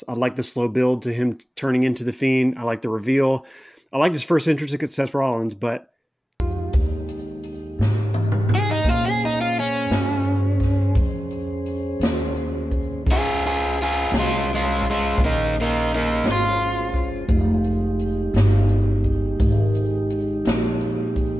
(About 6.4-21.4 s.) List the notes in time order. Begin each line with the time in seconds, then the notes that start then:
Already playing: F2 G#3 D#4 F4 G4
6.73 D#2, kick, closed hi-hat
7.09 closed hi-hat
7.43 closed hi-hat
7.79 G#2, snare
8.14 high tom
8.32 mid tom
8.49 mid tom
8.55 G#4
8.71 D#4
8.84 A#2 C#4 G#4 C5, kick, closed hi-hat
8.89 F4
9.06 G#4
9.19 closed hi-hat
9.25 D#4
9.41 F4
9.54 closed hi-hat
9.60 C#4
9.89 G2, snare, closed hi-hat
10.25 closed hi-hat
10.60 kick, snare, closed hi-hat
10.95 F2, kick, closed hi-hat
11.31 closed hi-hat
11.66 closed hi-hat
12.00 D#2, snare, closed hi-hat
12.36 closed hi-hat
12.71 kick, closed hi-hat
13.05 C#2 C#4 G#4 C5, kick, closed hi-hat
13.11 F4 G#4
13.42 F4, closed hi-hat
13.47 G#4
13.77 closed hi-hat
13.82 F4 G#4
14.12 C2, snare, closed hi-hat
14.19 G#3 F4
14.48 closed hi-hat
14.54 G#3 F4
14.83 kick, closed hi-hat
14.90 G#3 F4
15.18 A#1, kick, closed hi-hat
15.25 A#3 D#4
15.54 closed hi-hat
15.61 A#3 D#4
15.88 closed hi-hat
15.95 A#3 D#4
16.24 G#1, snare, closed hi-hat
16.32 F4
16.59 closed hi-hat
16.94 kick, closed hi-hat
17.27 F1 G#3 D#4 G4, kick, closed hi-hat
17.64 closed hi-hat
18.00 closed hi-hat
18.34 G1, snare, closed hi-hat
18.69 closed hi-hat
19.04 kick, closed hi-hat
19.40 G#1, kick, closed hi-hat
19.75 closed hi-hat
20.10 closed hi-hat
20.45 A#1, snare, closed hi-hat
20.81 closed hi-hat
21.16 kick, closed hi-hat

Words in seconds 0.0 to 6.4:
I liked the slow build to him turning into the Fiend. I liked the reveal. I liked his first entrance against Seth Rollins, but